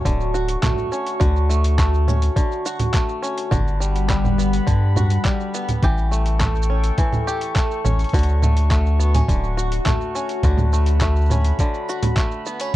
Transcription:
Already playing: A3 C#4 F#4 C#6
0.05 D1 D3, kick, closed hi-hat, shaker
0.20 shaker
0.34 F#4, shaker
0.48 closed hi-hat, shaker
0.63 A3, kick, clap, closed hi-hat, low conga, shaker
0.67 low conga
0.72 low conga
0.77 low conga, shaker
0.82 low conga
0.87 low conga
0.92 C#4, shaker
1.07 closed hi-hat, shaker
1.20 D2 D3 F#4, kick, closed hi-hat, shaker
1.36 shaker
1.49 A3, shaker
1.64 closed hi-hat, shaker
1.78 A3, kick, clap, closed hi-hat, shaker
1.94 shaker
2.08 C#4, low conga, shaker
2.22 closed hi-hat, shaker
2.36 D3, kick, closed hi-hat, shaker
2.51 shaker
2.65 F#4, shaker
2.79 closed hi-hat, low conga, shaker
2.94 A3, kick, clap, closed hi-hat, shaker
3.09 shaker
3.22 C#4, shaker
3.38 closed hi-hat, shaker
3.51 G1 D3 G3 F#4 F#5 B5, kick, closed hi-hat, low conga, shaker
3.68 shaker
3.80 G3, shaker
3.96 closed hi-hat, shaker
4.09 G3, kick, clap, closed hi-hat, shaker
4.24 low conga, shaker
4.38 B3, shaker
4.53 closed hi-hat, shaker
4.67 G2 D3, kick, closed hi-hat, shaker
4.96 F#4, low conga, shaker
5.10 closed hi-hat, shaker
5.25 G3, kick, clap, closed hi-hat, shaker
5.40 shaker
5.54 B3, shaker
5.69 closed hi-hat, low conga, shaker
5.82 A1 E3 G4 A4 G5 C#6, kick, closed hi-hat, shaker
5.97 shaker
6.11 A3, shaker
6.26 closed hi-hat, shaker
6.40 A3, kick, clap, closed hi-hat, low conga, shaker
6.55 shaker
6.62 shaker
6.70 C#4
6.84 closed hi-hat, shaker
6.98 E3, kick, closed hi-hat, shaker
7.12 low conga, shaker
7.27 G4, shaker
7.41 closed hi-hat, shaker
7.56 A3, kick, clap, closed hi-hat, shaker
7.71 shaker
7.85 A1 C#4, low conga, shaker
7.99 closed hi-hat, shaker
8.04 closed hi-hat
8.09 kick, closed hi-hat
8.13 D2 D3 F#4, closed hi-hat, shaker
8.19 closed hi-hat
8.23 closed hi-hat
8.28 shaker
8.42 A3, low conga, shaker
8.57 closed hi-hat, shaker
8.71 A3, kick, clap, closed hi-hat, shaker
8.86 shaker
9.00 B3, shaker
9.14 C#4, closed hi-hat, low conga, shaker
9.28 D1 D3, kick, closed hi-hat, shaker
9.44 shaker
9.57 F#4, shaker
9.72 closed hi-hat, shaker
9.86 A3, kick, clap, closed hi-hat, low conga, shaker
10.01 shaker
10.15 C#4, shaker
10.29 closed hi-hat, shaker
10.43 D2 D3 F#4 B5, kick, closed hi-hat, shaker
10.57 low conga, shaker
10.73 A3, shaker
10.86 closed hi-hat, shaker
11.01 A3, kick, clap, closed hi-hat, shaker
11.16 shaker
11.21 shaker
11.25 shaker
11.30 C#4, low conga, shaker
11.35 shaker
11.40 shaker
11.45 closed hi-hat, shaker
11.59 D3, kick, closed hi-hat, shaker
11.74 shaker
11.89 F#4, shaker
12.03 closed hi-hat, low conga, shaker
12.16 A3, kick, clap, closed hi-hat, shaker
12.31 shaker
12.46 B3, shaker
12.60 C#4, closed hi-hat, shaker

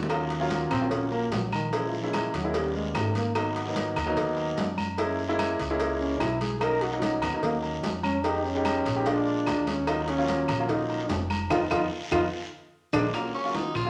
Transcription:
Already playing: D#2
0.03 low bongo
0.09 F#3 A#3 C#4 F4, cowbell, high conga, low agogo, long guiro, claves, maracas
0.30 cowbell, high conga, maracas
0.39 F#3 A#3 C#4 F4
0.50 cowbell, high conga, low timbale, low agogo, short guiro, maracas
0.70 A#1 C4, cowbell, high conga, low conga, low agogo, short guiro, claves, maracas
0.80 F#3 A#3 C#4 F4
0.91 C#4, cowbell, high conga, low conga, long guiro, maracas
1.12 A#3, high conga, low agogo, maracas
1.32 A#1 F#3, cowbell, high conga, low timbale, short guiro, maracas
1.52 D#3, high conga, low agogo, short guiro, claves, maracas
1.72 E3 G#3 A#3 C#4 E4, cowbell, high conga, low agogo, long guiro, maracas
1.87 F3
1.93 high conga, maracas
2.00 E3 G#3 A#3 C#4 E4
2.13 C#3, cowbell, high conga, low timbale, low agogo, short guiro, claves, maracas
2.34 D#2 F#3, cowbell, short guiro, maracas
2.43 G#3 A#3 C#4 E4
2.54 G3 A#3 B3 C#4, cowbell, high conga, low agogo, long guiro, maracas
2.74 G#3, high conga, maracas
2.94 G#1 A3, cowbell, high conga, low timbale, low agogo, short guiro, claves, maracas
3.15 A#3, cowbell, high conga, short guiro, maracas
3.35 F#3 A#3 B3 D#4, cowbell, high conga, low agogo, long guiro, claves, maracas
3.56 cowbell, high conga, maracas
3.65 F#3 A#3 B3 D#4
3.76 cowbell, high conga, low timbale, low agogo, short guiro, maracas
3.96 D#2, cowbell, high conga, low conga, low agogo, short guiro, claves, maracas
4.06 F#3 A#3 B3 D#4
4.17 cowbell, high conga, low conga, long guiro, maracas
4.37 high conga, low agogo, maracas
4.57 F#2, cowbell, high conga, low timbale, short guiro, maracas
4.78 high conga, low agogo, short guiro, claves, maracas
4.98 G#3 A#3 C#4 E4, cowbell, high conga, low agogo, long guiro, maracas
5.19 high conga, maracas
5.28 G#3 A#3 C#4 E4
5.39 cowbell, high conga, low timbale, low agogo, short guiro, claves, maracas
5.59 C#2, cowbell, short guiro, maracas
5.69 G#3 A#3 C#4 E4
5.79 cowbell, high conga, low agogo, long guiro, maracas
6.00 C#4, high conga, maracas
6.20 B1 E4, cowbell, high conga, low timbale, low agogo, short guiro, claves, maracas
6.41 G#4, cowbell, high conga, short guiro, maracas
6.61 F#3 A#3 C#4 D#4 A#4, cowbell, high conga, low agogo, long guiro, claves, maracas
6.81 F#4, cowbell, high conga, maracas
6.92 F#3 A#3 C#4 D#4
7.02 D#4, cowbell, high conga, low timbale, low agogo, short guiro, maracas
7.22 D#2 B3, cowbell, high conga, low conga, low agogo, short guiro, claves, maracas
7.33 F#3 A#3 C#4 D#4
7.43 A#3, cowbell, high conga, low conga, long guiro, maracas
7.63 high conga, low agogo, maracas
7.83 F2, cowbell, high conga, low timbale, short guiro, maracas
8.03 C#4, high conga, low agogo, short guiro, claves, maracas
8.24 G#3 B3 D#4 G4, cowbell, high conga, low agogo, long guiro, maracas
8.44 C#4, high conga, maracas
8.55 G#3 B3 D#4 G4
8.65 cowbell, high conga, low timbale, low agogo, short guiro, claves, maracas
8.85 A#1, cowbell, short guiro, maracas
8.95 G#3 B3 D#4 G4
9.05 G#3 A#3 D4 F4, cowbell, high conga, low agogo, long guiro, maracas
9.26 high conga, maracas
9.46 D#2, cowbell, high conga, low timbale, low agogo, short guiro, claves, maracas
9.67 C#4, cowbell, high conga, short guiro, maracas
9.87 F#3 A#3 C#4 D#4 F4, cowbell, low agogo, long guiro, claves, maracas
10.08 C#4, cowbell, high conga, maracas
10.17 F#3 A#3 C#4 F4
10.28 cowbell, high conga, low timbale, low agogo, short guiro, maracas
10.48 A#1, cowbell, high conga, low conga, low agogo, short guiro, claves, maracas
10.58 F#3 A#3 C#4 F4
10.69 D#4, cowbell, high conga, low conga, long guiro, maracas
10.89 high conga, low agogo, maracas
11.09 F1, cowbell, high conga, low timbale, short guiro, maracas
11.30 high conga, low agogo, short guiro, claves, maracas
11.50 F2 B3 D#4 F4, cowbell, low conga, high timbale, long guiro, claves, maracas
11.71 F2 B3 D#4 F4, cowbell, low conga, high timbale, long guiro, claves, maracas
12.11 F2 B3 D#4 F4, cowbell, low conga, high timbale, long guiro, claves, maracas
12.93 A#1 G#3 A#3 D4, cowbell, low conga, high timbale, long guiro, claves, maracas
13.14 A#2 F#3 A#3 C#4 F4, high bongo, high conga, high timbale, long guiro, claves, maracas
13.34 C#3 C#4, high conga, maracas
13.44 F#3 A#3 C#4 F4
13.55 D#3 D#4, high bongo, high conga, high timbale, short guiro, maracas
13.75 A#1 F3 F4, high bongo, high conga, low conga, high timbale, short guiro, claves, maracas
13.85 F#3 A#3 C#4 F4

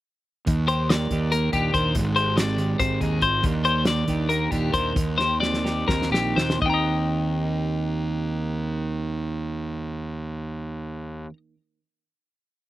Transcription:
0.46 D#2, kick, closed hi-hat
0.68 G4 C5, closed hi-hat
0.90 A#3 D5, snare, closed hi-hat
1.11 D#2 D#3 G4, kick, closed hi-hat
1.32 A#3 A#4, closed hi-hat
1.52 D#2 A#2 D4 G4, kick, closed hi-hat
1.74 D#2 A#4 C5, kick, closed hi-hat
1.95 G#1 G#2, kick, closed hi-hat
2.16 G4 C5, closed hi-hat
2.37 C4 D5, snare, closed hi-hat
2.57 D#3 G4, closed hi-hat
2.79 G#1 C4 C5, kick, snare, closed hi-hat
3.01 D#2 D#3 D#4 G#4, kick, closed hi-hat
3.22 G#1 F4 C5, kick, closed hi-hat
3.43 D#2 D#3 A#3 D4 G4, kick, closed hi-hat
3.64 G4 C5, closed hi-hat
3.85 A#3 D5, snare, closed hi-hat
4.07 D#2 D#3 G4, kick, closed hi-hat
4.29 A#3 A#4, closed hi-hat
4.51 D#2 A#2 D4 G4, kick, closed hi-hat
4.73 D#2 A#4 C5, kick, closed hi-hat
4.95 D#2, kick, closed hi-hat
5.18 G4 C5, snare
5.40 C4 D5, snare
5.54 snare
5.64 D#3 G4, snare
5.88 D#2 C4 A#4, kick, snare
6.02 snare
6.10 A#1 A#2 D#4 G4
6.14 snare
6.36 D#2 G4 C5, snare
6.50 snare
6.62 D#2 D#3 D#5, kick
6.66 C4 D#4 G5 A#5
6.70 G4 D#5

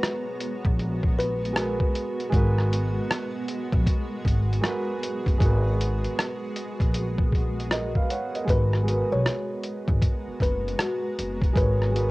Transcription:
Already playing: G#3 B3 F#4 A#4 B4 C5 C#5 A#5
0.03 cross-stick, closed hi-hat
0.40 closed hi-hat
0.65 A#1, kick
0.79 closed hi-hat
1.03 kick
1.19 B4, closed hi-hat
1.45 closed hi-hat
1.53 G#3 F#4, cross-stick
1.57 A#4 B4, closed hi-hat
1.80 kick
1.95 closed hi-hat
2.20 closed hi-hat
2.30 G#1 G#3 F#4 G#4, kick
2.34 A#4 B4, closed hi-hat
2.58 cross-stick
2.73 closed hi-hat
3.11 cross-stick, closed hi-hat
3.48 closed hi-hat
3.72 A#1, kick
3.87 kick, closed hi-hat
4.25 G#1, kick, closed hi-hat
4.53 closed hi-hat
4.61 G#3 F#4, cross-stick, closed hi-hat
4.66 A#4 B4
5.03 closed hi-hat
5.26 F#1, kick, closed hi-hat
5.38 G#1 G#3 F#4, kick, closed hi-hat
5.43 A#4 B4
5.81 closed hi-hat
6.04 closed hi-hat
6.19 cross-stick, closed hi-hat
6.56 closed hi-hat
6.80 A#1, kick, closed hi-hat
6.94 closed hi-hat
7.19 kick
7.33 kick, closed hi-hat
7.60 closed hi-hat
7.71 A#4 D#5, cross-stick, closed hi-hat
7.95 B4 F5, kick
8.10 C#5 F#5, closed hi-hat
8.35 A#4 D#5, closed hi-hat
8.45 G#1 G#3 B3 F#4 A#5, kick
8.49 A#4 B4, closed hi-hat
8.73 cross-stick
8.83 G#3 F#4
8.88 A#4 B4, closed hi-hat
9.12 B1 C#5
9.26 cross-stick, closed hi-hat
9.64 closed hi-hat
9.88 G#1, kick
10.02 kick, closed hi-hat
10.28 muted upright bass stroke
10.40 F#1 B4, kick, closed hi-hat
10.68 closed hi-hat
10.79 F#4, cross-stick, closed hi-hat
11.18 F#1, closed hi-hat
11.41 kick, closed hi-hat
11.53 G#1 G#3 F#4, kick, closed hi-hat
11.57 A#4 B4 C#5
11.82 cross-stick
11.91 G#3 F#4
11.96 A#4 B4, closed hi-hat

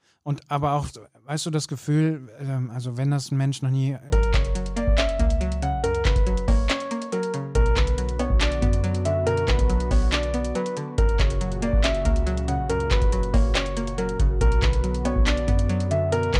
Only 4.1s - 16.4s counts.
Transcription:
4.12 F#1 F#2 A#4, kick, closed hi-hat
4.23 closed hi-hat
4.34 F#1 C#3 C#5, kick, clap, closed hi-hat
4.45 closed hi-hat
4.55 F#3, closed hi-hat
4.66 closed hi-hat
4.76 A#3 D5, closed hi-hat
4.87 F#1, kick
4.98 C#4 E5, clap, closed hi-hat
5.09 closed hi-hat
5.19 C#2 A#3, kick, closed hi-hat
5.30 closed hi-hat
5.41 F#3, closed hi-hat
5.52 closed hi-hat
5.62 C#3 F#5, closed hi-hat
5.73 A#1
5.84 F#2 A#4, closed hi-hat
5.89 C#2
5.95 closed hi-hat
6.05 F#1 C#3 B4, kick, clap, closed hi-hat
6.16 F#1, kick, closed hi-hat
6.27 F#3, closed hi-hat
6.37 closed hi-hat
6.48 F#1 A#3 C#5, kick, open hi-hat
6.70 C#4 C#5, clap, closed hi-hat
6.80 closed hi-hat
6.91 A#3, closed hi-hat
7.02 closed hi-hat
7.12 F#3 A#4, closed hi-hat
7.23 closed hi-hat
7.34 C#3, closed hi-hat
7.55 B1 B2 D3 B3 F#4 A#4, kick, closed hi-hat
7.66 closed hi-hat
7.77 B1 D3 B4, kick, clap, closed hi-hat
7.87 closed hi-hat
7.98 F#3, closed hi-hat
8.09 closed hi-hat
8.19 B3 C#5, closed hi-hat
8.30 B1, kick
8.41 D4 D5, clap, closed hi-hat
8.52 A#1, closed hi-hat
8.62 F#2 B3, kick, closed hi-hat
8.73 closed hi-hat
8.84 F#3, closed hi-hat
8.95 closed hi-hat
9.05 D3 E5, closed hi-hat
9.27 B2 A#4, closed hi-hat
9.37 closed hi-hat
9.48 B1 D3 B4, kick, clap, closed hi-hat
9.59 B1, kick, closed hi-hat
9.70 F#3, closed hi-hat
9.80 closed hi-hat
9.91 B1 B3 C#5, kick, open hi-hat
10.12 D4 D5, clap, closed hi-hat
10.23 closed hi-hat
10.34 B3, closed hi-hat
10.45 closed hi-hat
10.55 F#3 B4, closed hi-hat
10.66 closed hi-hat
10.77 D3, closed hi-hat
10.98 F#1 F#2 A#2 C#3 F#4 A#4, kick, closed hi-hat
11.09 closed hi-hat
11.19 F#1 C#3 C#5, kick, clap, closed hi-hat
11.30 closed hi-hat
11.41 F#3, closed hi-hat
11.52 closed hi-hat
11.62 A#3 D5, closed hi-hat
11.73 F#1, kick
11.84 C#4 E5, clap, closed hi-hat
11.95 closed hi-hat
12.05 C#2 A#3, kick, closed hi-hat
12.16 closed hi-hat
12.27 F#3, closed hi-hat
12.37 closed hi-hat
12.48 C#3 F#5, closed hi-hat
12.59 A#1
12.69 F#2 A#4, closed hi-hat
12.75 C#2
12.80 closed hi-hat
12.91 F#1 C#3 B4, kick, clap, closed hi-hat
13.02 F#1, kick, closed hi-hat
13.12 F#3, closed hi-hat
13.23 closed hi-hat
13.34 F#1 A#3 C#5, kick, open hi-hat
13.55 C#4 C#5, clap, closed hi-hat
13.66 closed hi-hat
13.77 A#3, closed hi-hat
13.87 closed hi-hat
13.98 F#3 A#4, closed hi-hat
14.09 closed hi-hat
14.19 F#1 C#3, kick, closed hi-hat
14.41 B1 B2 D3 B3 A#4, kick, closed hi-hat
14.52 closed hi-hat
14.62 B1 D3 B4, kick, clap, closed hi-hat
14.73 closed hi-hat
14.84 F#3, closed hi-hat
14.94 closed hi-hat
15.05 B3 C#5, closed hi-hat
15.16 B1, kick
15.26 D4 D5, clap, closed hi-hat
15.37 A#1, closed hi-hat
15.48 F#2 B3, kick, closed hi-hat
15.59 closed hi-hat
15.69 F#3, closed hi-hat
15.80 closed hi-hat
15.91 D3 E5, closed hi-hat
16.12 B2 A#4, closed hi-hat
16.23 closed hi-hat
16.34 B1 D3 B4, kick, clap, closed hi-hat

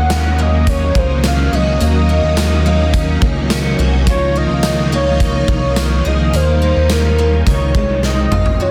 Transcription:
Already playing: D#2 D#3 F#3 A#3 C#4 D#4 F#5
0.10 C#4, snare, closed hi-hat, tambourine
0.38 A#3 D#5
0.67 C#4 C#5, kick, closed hi-hat
0.95 C#2 A#3 C5, kick
1.24 C#4 F5, snare, closed hi-hat, tambourine
1.52 C#2 F#4 D#5
1.80 D#2 A#3, closed hi-hat
2.09 A#3
2.23 D#2
2.37 C#4, snare, closed hi-hat, tambourine
2.66 A#3
2.94 C#4, kick, closed hi-hat
3.22 C#2 A#3, kick
3.50 C#4, snare, closed hi-hat, tambourine
3.79 C2 F#4
4.06 C#2 D#3 F3 A#3 D#4 C#5, kick, closed hi-hat
4.36 A#3 D#5
4.50 C#2
4.63 D#4, snare, closed hi-hat, tambourine
4.92 A#3 C#5
5.20 D#4, kick, closed hi-hat
5.48 C2 A#3, kick
5.76 D#4, snare, closed hi-hat, tambourine
6.05 C#2 G#4 D#5
6.33 D#2 G3 A#3 D#4 C5, closed hi-hat
6.62 A#3
6.76 D#2
6.90 C#4 A#4, snare, closed hi-hat, tambourine
7.18 A#3
7.46 C#2 C3 D#3 F3 D#4 C#5, kick, closed hi-hat
7.75 C2 G#3, kick
8.03 C4 D#5, snare
8.32 G#1 F4, mid tom
8.46 floor tom
8.59 B2 F#3 G#3 D#4 C#5

